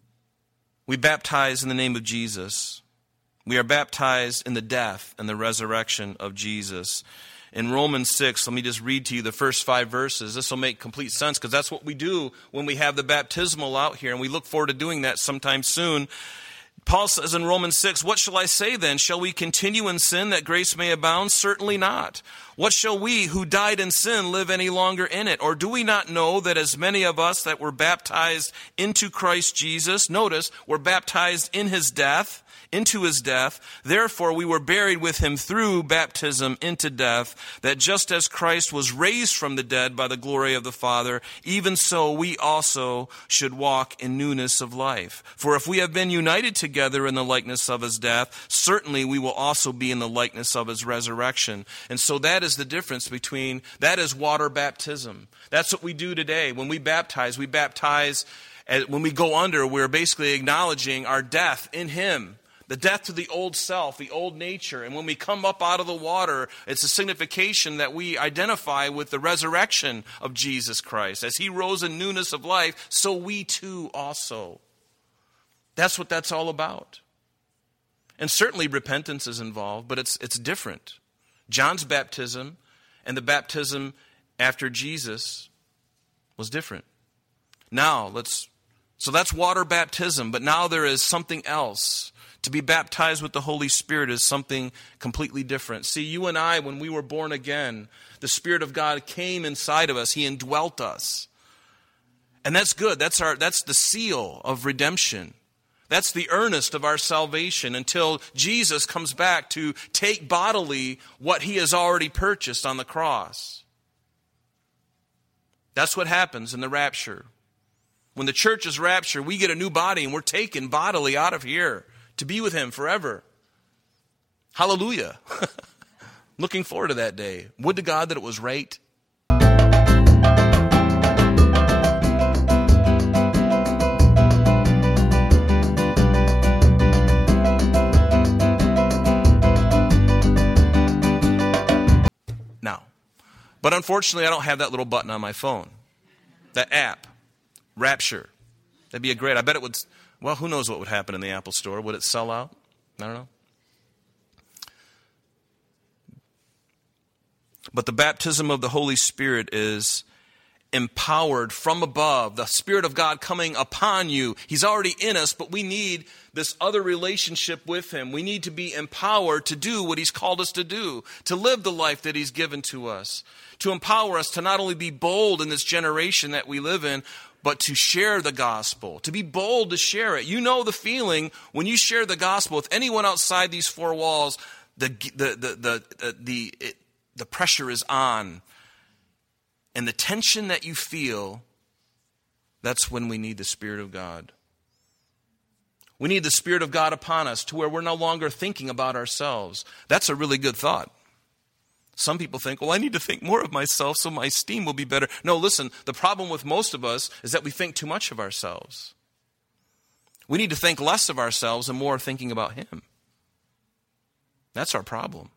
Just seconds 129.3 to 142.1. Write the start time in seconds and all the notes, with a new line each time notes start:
129.40 A1 A2 G3 C4 E4 A4 C5 E5 G5, pandeiro, shaker, surdo
129.59 pandeiro, tamborim, shaker
129.71 A4 C5 E5 G5, pandeiro, tamborim, low agogo
129.86 A1 G3 C4 E4 A4 C5 E5 G5, pandeiro, shaker, surdo
130.06 A2 E3, pandeiro, shaker, surdo
130.23 C5 E5 G5, pandeiro, tamborim, high agogo, shaker
130.37 G3 C4 E4 A4 C5 E5 G5, pandeiro, tamborim
130.52 E2, pandeiro, tamborim, shaker, surdo
130.71 E2 A2 G3 C4 E4 A4 C5 E5 G5, pandeiro, tamborim, low agogo, shaker, surdo
130.90 pandeiro, shaker
131.02 A4 C5 E5 G5, pandeiro, tamborim, low agogo, shaker, surdo
131.17 A1 G3 C4 E4 A4 C5 E5 G5, pandeiro, tamborim, shaker, surdo
131.37 D2 E3, pandeiro, high agogo, shaker, surdo
131.53 C5 E5 G5, pandeiro, tamborim, high agogo, shaker
131.67 C2 G3 C4 E4 A4 C5 E5 G5, pandeiro, high agogo, shaker
131.82 C5 E5 G5, pandeiro, tamborim, shaker, surdo
132.01 C2 C3 G3 B3 E4 B4 C5 E5, pandeiro, shaker, surdo
132.19 B4 C5 E5, pandeiro, shaker
132.33 muted cavaquinho stroke, pandeiro, surdo
132.48 G3 B3 E4 B4 C5 E5, pandeiro, shaker, surdo
132.67 G2 E4 B4 C5 E5, pandeiro, shaker, surdo
132.84 G3 B3 E4 B4 C5 E5, pandeiro, shaker
132.99 muted cavaquinho stroke, pandeiro
133.13 G3 B3 E4 B4 C5 E5, pandeiro, shaker, surdo
133.33 C2 C3 G3 B3 E4 B4 C5 E5, pandeiro, shaker, surdo
133.50 B4 C5 E5, pandeiro, shaker
133.66 G3 B3 E4, pandeiro, shaker
133.79 B4 C5 E5, pandeiro, shaker, surdo
133.99 A#1 G2, pandeiro, shaker, surdo
134.16 G3 B3 E4 B4 C5 E5, pandeiro, shaker
134.30 E4 B4 C5 E5, pandeiro
134.45 G3 D4 F4 B4 C5 E5, pandeiro, shaker, surdo
134.65 B1 B2 F4 G4 B4 D5, pandeiro, shaker, surdo
134.82 G4 B4 D5, pandeiro, shaker
134.96 G3 D4 F4, muted cavaquinho stroke, pandeiro, shaker, surdo
135.11 G4 B4 D5, pandeiro, shaker, surdo
135.30 D2 B2 F4 G4 B4 D5, pandeiro, shaker, surdo
135.48 G3 D4 F4 G4 B4 D5, pandeiro, shaker
135.63 muted cavaquinho stroke, pandeiro, shaker
135.77 G3 D4 F4 G4 B4 D5, pandeiro, shaker, surdo
135.96 B1 B2 G3 D4 F4 G4 B4 D5, pandeiro, shaker, surdo
136.13 G4 B4 D5, pandeiro, shaker
136.28 pandeiro, shaker
136.42 G3 D4 F4 G4 B4 D5, pandeiro, shaker, surdo
136.62 B1 B2, pandeiro, shaker, surdo
136.79 G3 D4 F4 G4 B4 D5, pandeiro, shaker
136.93 F4 G4 B4 D5, pandeiro
137.08 G4 B4 D5, pandeiro, shaker, surdo
137.27 C2 C3 G3 B3 E4 B4 C5 E5, pandeiro, shaker, surdo
137.44 B4 C5 E5, pandeiro, shaker
137.59 G3 B3 E4, muted cavaquinho stroke, pandeiro
137.74 B4 C5 E5, pandeiro, shaker, surdo
137.93 G2 E4 B4 C5 E5, pandeiro, shaker, surdo
138.11 G3 B3 E4 B4 C5 E5, pandeiro, shaker
138.25 muted cavaquinho stroke, pandeiro, shaker
138.39 G3 B3 E4 B4 C5 E5, pandeiro, shaker, surdo
138.58 C2 C3 G3 B3 E4 B4 C5 E5, pandeiro, shaker, surdo
138.76 B4 C5 E5, pandeiro, shaker
138.91 pandeiro, shaker
139.04 G3 B3 E4 B4 C5 E5, pandeiro, shaker, surdo
139.25 A1 G2, pandeiro, shaker, surdo
139.42 G3 B3 E4 B4 C5 E5, pandeiro, shaker
139.55 E4 B4 C5 E5, pandeiro
139.71 G3 B3 D4 B4 C5 E5, pandeiro, shaker, surdo
139.90 G1 G2 D4 G4 B4 D5, pandeiro, shaker, surdo
140.08 G4 B4 D5, pandeiro, shaker
140.21 G3 B3 D4, muted cavaquinho stroke, pandeiro, surdo
140.36 G4 B4 D5, pandeiro, shaker, surdo
140.55 D2 D3 D4 G4 B4 D5, pandeiro, shaker, surdo
140.73 G3 B3 D4 G4 B4 D5, pandeiro, shaker
140.87 muted cavaquinho stroke, pandeiro
141.02 G3 B3 D4 G4 B4 D5, pandeiro, shaker, surdo
141.21 G1 G2 G3 B3 D4 G4 B4 D5, pandeiro, shaker, surdo
141.39 G4 B4 D5, pandeiro, shaker
141.54 pandeiro, tamborim
141.67 G3 B3 D4 G4 B4 D5, pandeiro, tamborim, shaker, surdo
141.87 B1 D3, surdo, pandeiro, shaker
142.03 B4 D5